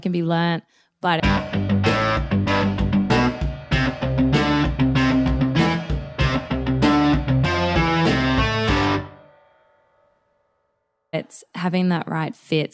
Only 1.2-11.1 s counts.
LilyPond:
<<
  \new Staff \with { instrumentName = "Overdriven electric guitar" } { \clef bass \time 4/4 \key g \mixolydian \tempo 4 = 96 g,16 r16 g,16 g,16 a,8 r16 g,16 g,16 g,16 g,16 g,16 b,16 r8. | c16 r16 c16 c16 d8 r16 c16 c16 c16 c16 c16 e16 r8. | c16 r16 c16 c16 d8 r16 c16 f8 e8 c8 a8 | <g, d g>8 r2. r8 | }
  \new Staff \with { instrumentName = "Picked electric bass" } { \clef bass \time 4/4 \key g \mixolydian g,,16 r16 g,,16 g,,16 a,,8 r16 g,,16 g,,16 g,,16 g,,16 g,,16 b,,16 r8. | c,16 r16 c,16 c,16 d,8 r16 c,16 c,16 c,16 c,16 c,16 e,16 r8. | c,16 r16 c,16 c,16 d,8 r16 c,16 f,8 e,8 c,8 a,8 | g,,8 r2. r8 | }
  \new DrumStaff \with { instrumentName = "Drums" } \drummode { \time 4/4 <cymc bd>4 <cymc sn>8 bd8 cymc8 bd8 <cymc sn>8 bd8 | <cymc bd>4 <cymc sn>8 bd8 cymc8 bd8 <cymc sn>8 bd8 | <cymc bd>4 <cymc sn>8 bd8 cymc8 bd8 <cymc sn>8 bd8 | <cymc bd>4 r4 r4 r4 | }
>>